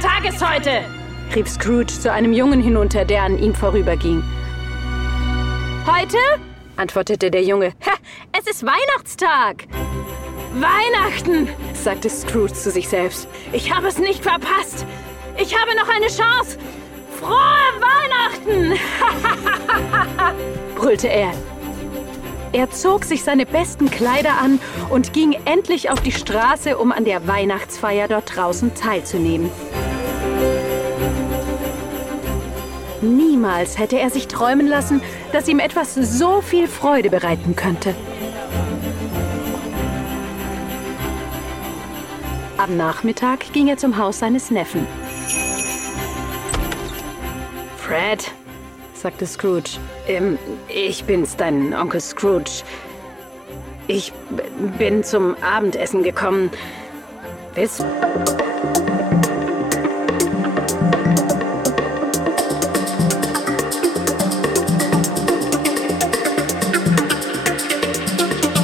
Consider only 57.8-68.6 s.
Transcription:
57.80 68.63 D4 medium
57.80 68.63 G4 medium
57.80 68.63 C5 medium
57.80 68.63 F5 medium
58.02 58.07 F4 medium
58.02 cross-stick soft
58.15 58.25 F2 loud
58.27 58.37 E2 medium
58.27 58.31 D4 loud
58.27 open hi-hat medium
58.39 58.43 D4 loud
58.39 cross-stick medium
58.39 high woodblock medium
58.63 58.73 D2 loud
58.75 58.86 F2 medium
58.75 58.79 F4 loud
58.75 open hi-hat medium
58.88 cross-stick soft
58.88 high conga medium
58.99 59.03 D4 loud
59.12 59.22 D2 medium
59.12 59.16 D4 loud
59.12 high conga medium
59.12 low conga medium
59.23 cross-stick medium
59.23 open hi-hat medium
59.36 59.46 D2 medium
59.48 59.52 F4 loud
59.60 59.70 C2 medium
59.72 59.82 D2 medium
59.72 59.76 D4 loud
59.72 cross-stick soft
59.72 open hi-hat medium
59.72 high woodblock medium
59.84 59.88 D4 loud
60.08 60.18 F2 loud
60.08 cross-stick medium
60.20 60.31 E2 medium
60.20 60.24 F4 loud
60.20 open hi-hat medium
60.33 high conga medium
60.44 60.48 D4 loud
60.57 60.67 D2 medium
60.57 60.61 D4 loud
60.57 cross-stick soft
60.68 60.79 F2 medium
60.68 open hi-hat medium
60.81 high conga medium
60.81 low conga medium
60.93 60.97 F4 loud
60.93 cross-stick medium
61.05 61.15 D2 medium
61.05 high conga medium
61.05 low conga medium
61.05 high woodblock medium
61.17 61.21 D4 loud
61.17 open hi-hat medium
61.29 61.39 D2 medium
61.29 61.33 D4 loud
61.29 open hi-hat soft
61.29 high conga medium
61.41 cross-stick soft
61.54 61.63 C2 medium
61.65 61.76 D2 medium
61.65 61.69 C4 loud
61.65 open hi-hat medium
61.78 61.98 D2 medium
61.78 cross-stick medium
62.02 62.06 D4 loud
62.14 62.24 E2 medium
62.14 open hi-hat medium
62.26 62.30 E4 medium
62.26 cross-stick soft
62.38 62.42 F4 loud
62.38 cross-stick soft
62.38 shaker medium
62.50 62.60 D2 medium
62.50 shaker soft
62.62 62.73 F2 medium
62.62 62.66 D4 loud
62.62 open hi-hat medium
62.75 62.78 D4 loud
62.75 cross-stick medium
62.75 high conga medium
62.75 shaker medium
62.87 shaker medium
62.99 63.09 D2 medium
62.99 high conga medium
62.99 low conga medium
62.99 shaker soft
63.10 63.15 F4 loud
63.10 open hi-hat medium
63.23 63.33 D2 medium
63.23 cross-stick soft
63.23 shaker medium
63.35 63.39 D4 loud
63.35 shaker medium
63.47 63.57 C2 medium
63.47 63.51 D4 medium
63.47 high woodblock medium
63.47 shaker soft
63.59 63.69 D2 medium
63.59 cross-stick medium
63.59 open hi-hat medium
63.72 shaker medium
63.83 63.87 F4 loud
63.83 shaker medium
63.95 64.05 F2 loud
63.95 shaker soft
64.07 64.18 E2 medium
64.07 64.11 D4 medium
64.07 cross-stick soft
64.07 open hi-hat medium
64.20 64.24 D4 loud
64.20 high conga medium
64.20 shaker medium
64.31 shaker medium
64.43 64.54 D2 loud
64.43 cross-stick medium
64.43 shaker soft
64.56 64.66 F2 medium
64.56 64.60 F4 loud
64.56 open hi-hat medium
64.67 high conga medium
64.67 low conga medium
64.67 shaker medium
64.80 64.84 D4 loud
64.80 high woodblock medium
64.80 shaker medium
64.92 65.02 D2 medium
64.92 64.96 D4 loud
64.92 cross-stick soft
64.92 high conga medium
64.92 low conga medium
64.92 shaker soft
65.04 open hi-hat medium
65.16 65.26 D2 medium
65.16 high conga soft
65.16 shaker medium
65.28 65.32 F4 loud
65.28 cross-stick medium
65.28 shaker medium
65.41 65.50 C2 medium
65.41 shaker soft
65.52 65.63 D2 medium
65.52 65.57 D4 loud
65.52 open hi-hat medium
65.65 65.69 D4 loud
65.65 shaker medium
65.76 cross-stick soft
65.76 shaker medium
65.89 65.99 F2 loud
65.89 shaker soft
66.01 66.11 E2 medium
66.01 66.05 F4 loud
66.01 open hi-hat medium
66.13 cross-stick medium
66.13 high woodblock medium
66.13 shaker medium
66.25 66.29 D4 loud
66.25 shaker medium
66.37 66.47 D2 loud
66.37 66.41 D4 loud
66.37 shaker soft
66.49 66.60 F2 medium
66.49 open hi-hat medium
66.61 cross-stick soft
66.61 high conga medium
66.61 shaker medium
66.73 66.78 F4 loud
66.73 shaker medium
66.86 66.96 D2 medium
66.86 high conga medium
66.86 low conga medium
66.86 shaker soft
66.98 67.02 D4 loud
66.98 cross-stick medium
66.98 open hi-hat medium
67.10 67.20 D2 medium
67.10 67.14 D4 loud
67.10 shaker medium
67.22 shaker medium
67.34 67.44 C2 medium
67.34 shaker soft
67.46 67.56 D2 medium
67.46 67.50 F4 loud
67.46 cross-stick soft
67.46 open hi-hat medium
67.46 high woodblock medium
67.59 shaker medium
67.70 67.74 D4 loud
67.70 shaker medium
67.82 67.92 F2 loud
67.82 67.87 D4 loud
67.82 cross-stick medium
67.82 shaker soft
67.94 68.05 E2 medium
67.94 open hi-hat medium
68.07 high conga medium
68.07 shaker medium
68.18 68.23 F4 loud
68.18 shaker medium
68.31 68.41 D2 medium
68.31 cross-stick soft
68.31 shaker soft
68.43 68.53 F2 medium
68.43 68.47 D4 loud
68.43 open hi-hat medium
68.55 68.59 D4 loud
68.55 high conga medium
68.55 low conga medium
68.55 shaker medium

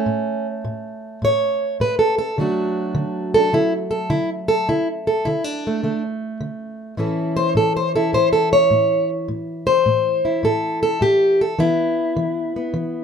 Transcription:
0.00 2.39 A3 soft
0.00 0.46 C#4 medium
0.06 0.61 A2 medium
0.65 1.19 A2 medium
1.22 1.76 A2 medium
1.22 1.81 C#5 loud
1.80 2.34 A2 medium
1.80 1.99 B4 medium
1.99 2.17 A4 medium
2.18 2.38 A4 medium
2.38 2.92 D3 medium
2.38 4.66 F#3 soft
2.38 5.67 A3 soft
2.38 3.35 D4 soft
2.38 3.34 F#4 soft
2.95 3.49 D3 medium
3.34 3.54 D4 soft
3.34 3.53 A4 loud
3.53 4.07 D3 medium
3.53 3.72 E4 medium
3.91 4.10 A4 medium
4.10 4.64 D3 medium
4.10 4.29 E4 medium
4.48 4.68 A4 loud
4.69 5.22 D3 medium
4.69 4.87 E4 medium
5.07 5.26 A4 medium
5.25 5.80 D3 medium
5.25 5.44 E4 medium
5.44 6.02 D4 loud
5.67 5.84 A3 soft
5.83 6.37 D3 medium
5.83 6.99 A3 soft
6.41 6.94 D3 medium
6.97 7.51 A2 medium
6.97 11.57 E3 soft
6.97 9.26 C#4 soft
6.97 7.96 E4 soft
6.97 7.36 A4 soft
7.37 7.55 C5 loud
7.55 8.09 A2 medium
7.55 7.75 A4 medium
7.77 7.95 C5 medium
7.96 10.25 E4 soft
7.96 8.14 A4 medium
8.13 8.67 A2 medium
8.13 8.32 C5 loud
8.33 8.51 A4 medium
8.53 9.09 C#5 loud
8.71 9.24 A2 medium
9.28 9.82 A2 medium
9.67 10.43 C5 medium
9.86 10.39 A2 medium
10.25 11.02 E4 soft
10.43 10.97 A2 medium
10.43 10.82 A4 medium
10.83 11.01 A4 medium
11.01 11.55 A2 medium
11.01 11.40 G4 loud
11.41 11.59 A4 medium
11.59 12.12 E3 medium
11.59 12.56 B3 soft
11.59 13.04 E4 medium
12.17 12.70 E3 medium
12.56 13.04 B3 soft
12.74 13.04 E3 medium

